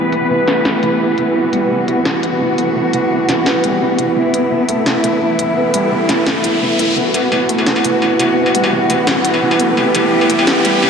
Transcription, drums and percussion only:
0.12 closed hi-hat
0.48 snare, closed hi-hat
0.65 snare
0.83 closed hi-hat
1.18 closed hi-hat
1.53 closed hi-hat
1.88 closed hi-hat
2.05 snare
2.23 closed hi-hat
2.58 closed hi-hat
2.93 closed hi-hat
3.29 snare, closed hi-hat
3.46 snare
3.64 closed hi-hat
3.99 closed hi-hat
4.34 closed hi-hat
4.69 closed hi-hat
4.86 snare
5.04 closed hi-hat
5.39 closed hi-hat
5.74 closed hi-hat
6.09 snare, closed hi-hat
6.26 snare
6.44 closed hi-hat
6.79 closed hi-hat
7.14 closed hi-hat, struck metal
7.32 struck metal
7.49 closed hi-hat
7.58 struck metal
7.67 snare
7.76 struck metal
7.84 closed hi-hat
8.02 struck metal
8.20 closed hi-hat, struck metal
8.46 struck metal
8.55 closed hi-hat
8.64 struck metal
8.90 closed hi-hat, struck metal
9.07 snare, struck metal
9.25 closed hi-hat
9.34 struck metal
9.51 struck metal
9.60 closed hi-hat
9.77 struck metal
9.95 closed hi-hat, struck metal
10.21 struck metal
10.30 closed hi-hat
10.39 struck metal
10.47 snare
10.65 closed hi-hat, struck metal
10.82 struck metal

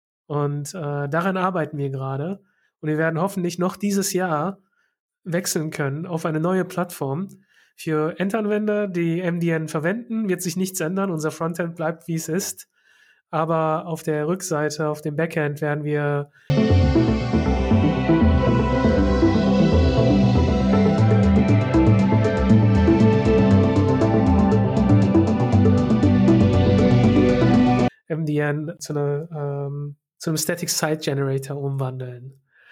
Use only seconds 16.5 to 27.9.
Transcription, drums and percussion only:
20.98 closed hi-hat
21.11 closed hi-hat
21.23 closed hi-hat
21.36 closed hi-hat, high conga
21.49 closed hi-hat
21.61 closed hi-hat
21.74 closed hi-hat
21.87 closed hi-hat
21.99 closed hi-hat
22.24 closed hi-hat
22.37 closed hi-hat
22.49 closed hi-hat
22.75 closed hi-hat
22.87 closed hi-hat, high conga
23.00 closed hi-hat
23.13 closed hi-hat
23.25 closed hi-hat
23.38 closed hi-hat, high conga
23.50 closed hi-hat
23.63 closed hi-hat
23.76 closed hi-hat
23.88 closed hi-hat
24.01 closed hi-hat
24.26 closed hi-hat, high conga
24.39 closed hi-hat
24.51 closed hi-hat
24.77 closed hi-hat
24.89 closed hi-hat
25.02 closed hi-hat
25.14 closed hi-hat
25.27 closed hi-hat
25.40 closed hi-hat, high conga
25.52 closed hi-hat
25.65 closed hi-hat
25.77 closed hi-hat
25.90 closed hi-hat
26.03 closed hi-hat
26.28 closed hi-hat
26.40 closed hi-hat
26.53 closed hi-hat
26.78 closed hi-hat
26.91 closed hi-hat, high conga
27.04 closed hi-hat
27.16 closed hi-hat
27.29 closed hi-hat
27.41 closed hi-hat, high conga
27.54 closed hi-hat
27.67 closed hi-hat
27.79 closed hi-hat

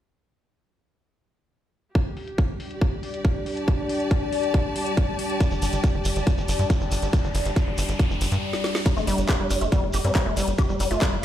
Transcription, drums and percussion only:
1.95 kick, closed hi-hat
2.17 open hi-hat
2.28 closed hi-hat
2.38 kick, closed hi-hat
2.60 open hi-hat
2.71 closed hi-hat
2.81 kick, closed hi-hat
3.03 open hi-hat
3.14 closed hi-hat
3.25 kick, closed hi-hat
3.46 open hi-hat
3.57 closed hi-hat
3.68 kick, closed hi-hat
3.89 open hi-hat
4.00 closed hi-hat
4.11 kick, closed hi-hat
4.33 open hi-hat
4.43 closed hi-hat
4.54 kick, closed hi-hat
4.76 open hi-hat
4.86 closed hi-hat
4.97 kick, closed hi-hat
5.19 open hi-hat
5.30 closed hi-hat
5.40 kick, closed hi-hat, shekere
5.51 shekere
5.62 open hi-hat, shekere
5.72 closed hi-hat, shekere
5.84 kick, closed hi-hat, shekere
6.05 open hi-hat, shekere
6.16 closed hi-hat, shekere
6.27 kick, closed hi-hat, shekere
6.38 shekere
6.48 open hi-hat, shekere
6.59 closed hi-hat, shekere
6.70 kick, closed hi-hat, shekere
6.81 shekere
6.92 open hi-hat, shekere
7.02 closed hi-hat, shekere
7.13 kick, closed hi-hat, shekere
7.24 shekere
7.34 open hi-hat, shekere
7.45 closed hi-hat, shekere
7.56 kick, closed hi-hat, shekere
7.78 open hi-hat, shekere
7.88 closed hi-hat, shekere
7.99 kick, closed hi-hat, shekere
8.11 shekere
8.21 open hi-hat, shekere
8.32 closed hi-hat, shekere
8.53 snare
8.64 snare
8.75 snare
8.86 kick, closed hi-hat, shekere
8.97 shekere
9.07 open hi-hat, shekere
9.18 closed hi-hat, shekere
9.29 kick, clap, closed hi-hat, shekere
9.50 open hi-hat, shekere
9.61 closed hi-hat, shekere
9.72 kick, closed hi-hat, shekere
9.93 open hi-hat, shekere
10.04 closed hi-hat, shekere
10.15 kick, clap, closed hi-hat, shekere
10.37 open hi-hat, shekere
10.48 closed hi-hat, shekere
10.58 kick, closed hi-hat, shekere
10.69 shekere
10.80 open hi-hat, shekere
10.91 closed hi-hat, shekere
11.02 kick, clap, closed hi-hat, shekere

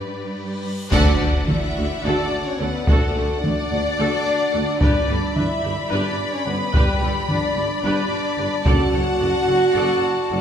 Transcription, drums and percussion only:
0.92 concert bass drum, taiko, crash
1.48 taiko mid
2.87 taiko
3.44 taiko mid
4.81 taiko
5.36 taiko mid
6.74 taiko
7.29 taiko mid
8.66 taiko

